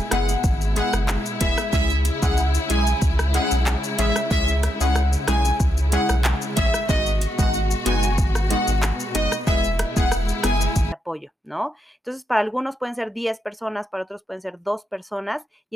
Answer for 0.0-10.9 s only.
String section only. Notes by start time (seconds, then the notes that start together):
Already playing: B2 G#3 E4
1.73 C#3
6.89 B2 F#4
9.47 G#3 E4